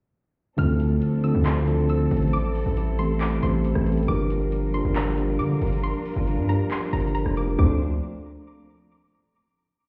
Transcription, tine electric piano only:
0.57 1.07 D3 loud
0.57 1.07 A3 loud
0.57 1.07 C4 medium
0.57 1.07 F4 medium
0.57 1.07 A4 loud
1.24 1.56 D3 medium
1.24 1.57 A3 medium
1.24 1.57 C4 medium
1.24 1.57 F4 medium
1.24 1.57 A4 medium
1.66 2.32 D3 medium
1.66 2.32 A3 medium
1.66 2.33 C4 medium
1.66 2.33 F4 medium
1.66 2.33 C5 medium
2.98 3.31 E3 medium
2.98 3.32 A3 medium
2.98 3.32 C4 medium
2.98 3.32 G4 medium
2.98 3.32 A4 medium
3.43 3.75 E3 medium
3.43 3.76 A3 medium
3.43 3.76 C4 medium
3.43 3.76 G4 medium
3.43 3.76 C5 medium
3.86 4.03 E3 medium
3.86 4.03 A3 medium
3.86 4.03 C4 medium
3.86 4.03 G4 medium
3.86 4.03 A4 medium
4.08 4.57 F3 loud
4.08 4.57 A#3 medium
4.08 4.58 D4 loud
4.08 4.58 G4 medium
4.08 4.58 A#4 loud
4.73 5.06 F3 medium
4.73 5.06 A#3 medium
4.73 5.07 D4 medium
4.73 5.07 G4 medium
4.73 5.07 A#4 medium
5.17 5.83 F3 medium
5.17 5.83 A#3 medium
5.17 5.83 D4 medium
5.17 5.84 G4 medium
5.17 5.84 A#4 medium
6.49 6.82 F3 medium
6.49 6.82 A#3 medium
6.49 6.82 D4 medium
6.49 6.82 G4 medium
6.49 6.82 A#4 medium
6.92 7.26 F3 medium
6.92 7.26 A#3 medium
6.92 7.26 D4 medium
6.92 7.26 G4 medium
6.92 7.26 A#4 medium
7.36 7.53 F3 medium
7.36 7.53 A#3 medium
7.36 7.53 D4 medium
7.36 7.53 G4 medium
7.36 7.53 A#4 medium
7.59 7.79 F3 medium
7.59 7.79 C4 medium
7.59 7.79 D4 medium
7.59 7.79 A4 medium

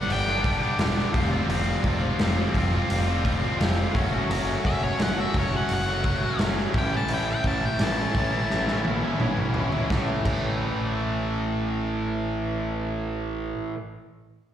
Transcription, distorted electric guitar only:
0.00 0.27 G3 medium
0.00 0.27 B3 medium
0.00 0.25 D4 medium
0.00 0.24 G4 medium
0.25 0.42 G3 medium
0.25 0.44 B3 medium
0.25 0.45 D4 medium
0.25 0.46 G4 medium
0.43 0.62 G3 medium
0.43 0.61 B3 medium
0.43 0.60 D4 medium
0.43 0.59 G4 medium
0.60 0.79 G3 medium
0.60 0.80 B3 medium
0.60 0.80 D4 medium
0.60 0.81 G4 medium
0.79 1.12 G2 medium
0.79 1.12 D3 medium
0.79 1.13 G3 medium
0.79 1.13 B3 medium
0.79 1.13 D4 medium
0.79 1.14 G4 medium
1.14 1.47 F3 medium
1.14 1.33 G3 medium
1.14 1.32 C4 medium
1.14 1.30 F4 medium
1.32 1.48 G3 medium
1.32 1.49 C4 medium
1.32 1.50 F4 medium
1.48 1.84 F3 medium
1.48 1.84 G3 medium
1.48 1.85 C4 medium
1.48 1.87 F4 medium
1.85 2.18 F3 medium
1.85 2.20 G3 medium
1.85 2.20 C4 medium
1.85 2.22 F4 medium
2.19 2.53 F3 medium
2.19 2.39 G3 medium
2.19 2.38 C4 medium
2.19 2.36 F4 medium
2.37 2.55 G3 medium
2.37 2.55 C4 medium
2.37 2.57 F4 medium
2.54 3.07 F3 medium
2.54 2.75 G3 medium
2.54 2.73 C4 medium
2.54 2.71 F4 medium
2.72 3.09 G3 medium
2.72 3.07 C4 medium
2.72 3.05 F4 medium
3.06 3.23 G3 medium
3.06 3.24 C4 medium
3.06 3.25 F4 medium
3.23 3.56 F3 medium
3.23 3.42 G3 medium
3.23 3.41 C4 medium
3.23 3.39 F4 medium
3.41 3.58 G3 medium
3.41 3.58 C4 medium
3.41 3.59 F4 medium
3.57 3.91 F3 medium
3.57 3.92 G3 medium
3.57 3.92 C4 medium
3.57 3.92 F4 medium
3.93 4.28 F#3 medium
3.93 4.14 A3 medium
3.93 4.13 C#4 medium
3.93 4.10 F#4 loud
4.11 4.30 A3 medium
4.11 4.31 C#4 medium
4.11 4.31 F#4 medium
4.29 4.63 F#3 medium
4.29 4.65 A3 medium
4.29 4.66 C#4 medium
4.29 4.66 F#4 medium
4.64 4.97 F#3 medium
4.64 5.00 A3 medium
4.64 5.01 C#4 medium
4.64 5.01 F#4 medium
4.98 5.33 F#3 medium
4.98 5.19 A3 medium
4.98 5.18 C#4 loud
4.98 5.15 F#4 medium
5.17 5.36 A3 medium
5.17 5.36 C#4 medium
5.17 5.37 F#4 medium
5.35 5.87 F#3 medium
5.35 5.55 A3 medium
5.35 5.54 C#4 medium
5.35 5.51 F#4 medium
5.52 5.90 A3 medium
5.52 5.88 C#4 medium
5.52 5.86 F#4 medium
5.87 6.05 A3 soft
5.87 6.06 C#4 medium
5.87 6.06 F#4 medium
6.04 6.39 F#3 medium
6.04 6.26 A3 medium
6.04 6.24 C#4 medium
6.04 6.22 F#4 medium
6.23 6.41 A3 soft
6.23 6.42 C#4 medium
6.23 6.42 F#4 medium
6.40 6.73 F#3 medium
6.40 6.76 A3 medium
6.40 6.76 C#4 medium
6.40 6.74 F#4 medium
6.75 7.08 A2 medium
6.75 7.09 E3 medium
6.75 6.93 A3 medium
6.75 6.92 C#4 medium
6.75 6.90 E4 medium
6.91 7.09 A3 medium
6.91 7.11 C#4 medium
6.91 7.11 E4 medium
7.09 7.77 A2 medium
7.09 7.44 E3 medium
7.09 7.45 A3 medium
7.09 7.46 C#4 medium
7.09 7.47 E4 medium
7.45 7.78 E3 medium
7.45 7.79 A3 medium
7.45 7.80 C#4 medium
7.45 7.81 E4 medium
7.79 8.32 A2 medium
7.79 8.12 E3 medium
7.79 7.99 A3 medium
7.79 7.97 C#4 medium
7.79 7.95 E4 medium
7.96 8.13 A3 medium
7.96 8.15 C#4 medium
7.96 8.16 E4 medium
8.13 8.67 E3 medium
8.13 8.33 A3 medium
8.13 8.32 C#4 medium
8.13 8.30 E4 medium
8.31 8.68 A3 medium
8.31 8.67 C#4 medium
8.31 8.65 E4 medium
8.66 8.84 A3 soft
8.66 8.85 C#4 medium
8.66 8.86 E4 medium
8.84 9.19 E3 medium
8.84 9.03 A3 medium
8.84 9.02 C#4 medium
8.84 9.00 E4 medium
9.01 9.20 A3 soft
9.01 9.21 C#4 soft
9.01 9.22 E4 medium
9.20 9.88 A2 medium
9.20 9.54 E3 medium
9.20 9.55 A3 medium
9.20 9.56 C#4 medium
9.20 9.57 E4 medium
9.55 9.88 E3 medium
9.55 9.75 A3 medium
9.55 9.73 C#4 medium
9.55 9.72 E4 medium
9.73 9.90 A3 soft
9.73 9.89 C#4 medium
9.73 9.88 E4 medium
9.90 10.24 A2 medium
9.90 10.27 E3 medium
9.94 10.28 A3 medium
10.25 13.75 A2 medium
10.25 13.77 E3 medium
10.25 13.78 A3 medium

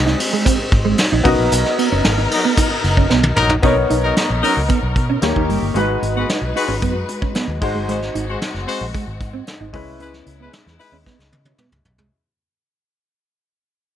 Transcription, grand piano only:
0.00 1.21 C4 medium
0.00 1.21 D#4 medium
0.00 1.21 F#4 medium
0.00 1.22 G#4 medium
0.00 1.22 D#5 medium
0.00 1.27 G#5 medium
1.24 3.32 B3 medium
1.24 3.33 D#4 medium
1.24 3.33 F#4 medium
1.24 3.33 A#4 medium
1.24 3.34 D#5 medium
3.62 5.19 B3 medium
3.62 5.19 D#4 medium
3.62 5.20 A#4 medium
3.62 5.20 C#5 medium
5.22 5.75 A#3 medium
5.22 5.74 D#4 medium
5.22 5.76 G4 medium
5.22 5.76 C#5 medium
5.74 7.57 G#3 medium
5.74 7.57 D#4 medium
5.74 7.58 F#4 medium
5.74 7.58 B4 medium
7.61 9.69 G#3 medium
7.61 9.70 D#4 medium
7.61 9.70 F#4 medium
7.61 9.71 C5 medium
9.73 11.81 G#3 medium
9.73 11.82 C#4 medium
9.73 11.82 E4 medium
9.73 11.82 B4 medium

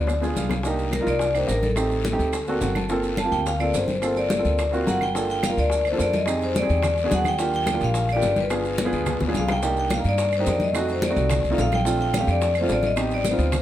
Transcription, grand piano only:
0.00 0.12 B3 medium
0.00 0.12 D4 medium
0.00 0.12 F4 medium
0.00 0.13 B4 medium
0.21 0.51 B3 medium
0.21 0.52 D4 medium
0.21 0.52 F4 medium
0.21 0.52 G#4 medium
0.21 0.36 G#5 medium
0.38 0.63 F5 medium
0.65 0.89 A#3 medium
0.65 0.90 D4 medium
0.65 0.90 D#4 medium
0.65 0.90 G4 medium
1.00 1.24 A#3 medium
1.00 1.25 D4 medium
1.00 1.25 D#4 medium
1.00 1.26 F4 medium
1.34 1.64 A#3 medium
1.34 1.64 D4 medium
1.34 1.65 D#4 medium
1.34 1.65 G4 medium
1.75 2.01 A3 medium
1.75 2.02 C4 medium
1.75 2.02 D#4 medium
1.75 2.02 G4 medium
2.12 2.33 A3 medium
2.12 2.33 C4 medium
2.12 2.34 D#4 medium
2.12 2.34 G4 medium
2.47 2.77 A#3 medium
2.47 2.78 C4 medium
2.47 2.78 F#4 medium
2.47 2.78 A4 medium
2.47 2.61 D5 medium
2.63 2.76 F#5 medium
2.76 2.89 A5 medium
2.89 3.14 A#3 medium
2.89 3.15 C4 medium
2.89 3.15 F4 medium
2.89 3.15 A4 medium
3.24 3.49 A#3 medium
3.24 3.50 C4 medium
3.24 3.50 F4 medium
3.24 3.50 G4 medium
3.60 3.90 A#3 medium
3.60 3.90 C4 medium
3.60 3.90 F4 medium
3.60 3.91 A4 medium
4.01 4.27 A#3 medium
4.01 4.27 C4 medium
4.01 4.28 F4 medium
4.01 4.28 A4 medium
4.37 4.59 A#3 medium
4.37 4.59 C4 medium
4.37 4.60 F4 medium
4.37 4.60 A4 medium
4.71 5.02 A#3 medium
4.71 5.02 C4 medium
4.71 5.03 F4 medium
4.71 5.03 F#4 medium
4.87 5.13 A#5 medium
5.14 5.39 A#3 medium
5.14 5.40 D4 medium
5.14 5.40 F4 medium
5.14 5.40 A4 medium
5.49 5.79 A#3 medium
5.49 5.79 D4 medium
5.49 5.80 F4 medium
5.49 5.80 A#4 medium
5.91 6.16 A#3 medium
5.91 6.17 D4 medium
5.91 6.17 F4 medium
5.91 6.18 A4 medium
6.27 6.52 C4 medium
6.27 6.52 D#4 medium
6.27 6.52 G4 medium
6.27 6.53 G#4 medium
6.62 6.83 C4 medium
6.62 6.84 D#4 medium
6.62 6.84 G4 medium
6.62 6.84 G#4 medium
7.04 7.29 B3 medium
7.04 7.29 D4 medium
7.04 7.30 F#4 medium
7.04 7.30 G#4 medium
7.39 7.64 A#3 medium
7.39 7.64 D4 medium
7.39 7.64 F4 medium
7.39 7.64 G4 medium
7.73 8.03 A#3 medium
7.73 8.03 D4 medium
7.73 8.04 F4 medium
7.73 8.04 G4 medium
8.15 8.40 A#3 medium
8.15 8.40 D4 medium
8.15 8.41 F4 medium
8.15 8.41 G4 medium
8.50 8.75 B3 medium
8.50 8.75 D4 medium
8.50 8.76 F4 medium
8.50 8.76 G#4 medium
8.85 9.15 B3 medium
8.85 9.15 D4 medium
8.85 9.15 F4 medium
8.85 9.16 G#4 medium
9.27 9.52 B3 medium
9.27 9.52 D4 medium
9.27 9.52 F4 medium
9.27 9.53 G#4 medium
9.62 9.87 A#3 medium
9.62 9.87 D4 medium
9.62 9.88 D#4 medium
9.62 9.88 G4 medium
9.97 10.27 A#3 medium
9.97 10.27 D4 medium
9.97 10.27 D#4 medium
9.97 10.28 A#4 medium
10.38 10.63 A#3 medium
10.38 10.64 D4 medium
10.38 10.64 D#4 medium
10.38 10.64 G4 medium
10.73 10.98 A3 medium
10.73 10.98 C4 medium
10.73 10.99 D#4 medium
10.73 10.99 F#4 medium
11.10 11.39 A3 medium
11.10 11.39 C4 medium
11.10 11.39 D#4 medium
11.10 11.39 F#4 medium
11.50 11.75 A3 medium
11.50 11.75 C4 medium
11.50 11.75 D#4 medium
11.50 11.76 F4 medium
11.84 12.09 A3 medium
11.84 12.10 C4 medium
11.84 12.10 D4 medium
11.84 12.10 F4 medium
12.19 12.49 A3 medium
12.19 12.49 C4 medium
12.19 12.49 D4 medium
12.19 12.50 G4 medium
12.61 12.86 A3 medium
12.61 12.86 C4 medium
12.61 12.86 D4 medium
12.61 12.87 F4 medium
12.96 13.21 B3 medium
12.96 13.21 C4 medium
12.96 13.21 D#4 medium
12.96 13.21 G4 medium
13.31 13.52 B3 medium
13.31 13.52 C4 medium
13.31 13.53 D#4 medium
13.31 13.53 F4 medium

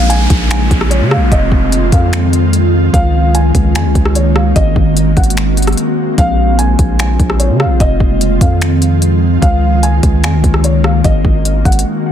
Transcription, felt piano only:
0.10 0.48 G#5 medium
0.51 0.89 G#5 medium
0.90 1.10 C#5 medium
1.11 1.31 F5 medium
1.32 1.89 D#5 loud
1.92 2.11 F5 medium
2.93 3.32 F5 loud
3.35 3.73 G#5 medium
3.75 4.13 G#5 medium
4.16 4.35 C#5 medium
4.36 4.55 F5 medium
4.56 5.13 D#5 loud
5.17 5.36 F#5 medium
6.18 6.56 F5 loud
6.59 6.97 G#5 medium
7.00 7.38 G#5 medium
7.39 7.59 C#5 medium
7.60 7.79 F5 medium
7.81 8.38 D#5 loud
8.41 8.60 F5 medium
9.42 9.80 F5 loud
9.83 10.21 G#5 medium
10.24 10.62 G#5 medium
10.64 10.83 C#5 medium
10.84 11.04 F5 medium
11.04 11.62 D#5 loud
11.65 11.85 F#5 medium

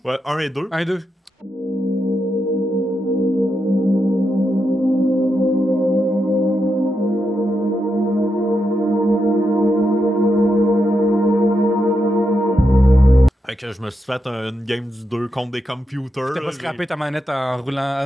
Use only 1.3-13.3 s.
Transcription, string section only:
1.42 6.97 G3 medium
1.42 6.97 C4 medium
1.42 13.28 D#4 medium
1.42 4.19 A#4 medium
4.22 6.98 C5 medium
7.00 12.55 G#3 medium
7.00 12.55 F4 medium
7.00 13.28 A#4 medium
12.58 13.28 G3 medium
12.58 13.28 C4 medium

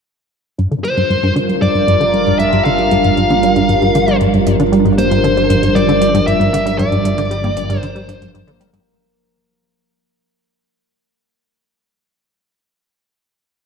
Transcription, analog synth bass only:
0.58 0.67 G2 medium
0.71 0.75 D3 medium
0.84 0.90 G3 medium
0.97 1.03 G2 medium
1.10 1.16 G2 medium
1.23 1.32 G2 loud
1.36 1.39 D3 medium
1.49 1.55 G3 medium
1.62 1.68 G2 loud
1.75 1.81 G2 medium
1.87 1.96 G2 loud
2.00 2.04 D3 loud
2.13 2.19 G3 medium
2.27 2.32 G2 loud
2.40 2.46 G2 medium
2.53 2.61 G2 medium
2.66 2.69 D3 loud
2.79 2.84 G3 medium
2.91 2.97 G2 medium
3.04 3.10 G2 medium
3.17 3.26 G2 medium
3.30 3.34 D3 loud
3.43 3.49 G3 medium
3.56 3.62 G2 medium
3.69 3.75 G2 medium
3.82 3.91 G2 loud
3.95 3.98 D3 loud
4.08 4.14 G3 medium
4.21 4.27 G2 medium
4.34 4.40 G2 medium
4.47 4.55 G2 medium
4.59 4.63 D3 loud
4.72 4.78 G3 medium
4.85 4.91 G2 medium
4.98 5.04 G2 medium
5.11 5.20 G2 loud
5.24 5.27 D3 medium
5.37 5.43 G3 medium
5.50 5.56 G2 medium
5.62 5.68 G2 medium
5.75 5.84 G2 medium
5.88 5.92 D3 loud
6.01 6.07 G3 medium
6.14 6.20 G2 loud
6.27 6.33 G2 medium
6.40 6.49 G2 loud
6.53 6.57 D3 loud
6.66 6.72 G3 medium
6.79 6.85 G2 loud
6.92 6.98 G2 medium
7.05 7.14 G2 medium
7.18 7.21 D3 loud
7.31 7.37 G3 medium
7.44 7.50 G2 loud
7.56 7.63 G2 medium
7.69 7.78 G2 medium
7.82 7.86 D3 loud
7.95 8.01 G3 medium
8.08 8.14 G2 loud
8.22 8.27 G2 medium
8.34 8.43 G2 loud
8.47 8.51 D3 loud
8.60 8.66 G3 medium
8.73 8.79 G2 loud

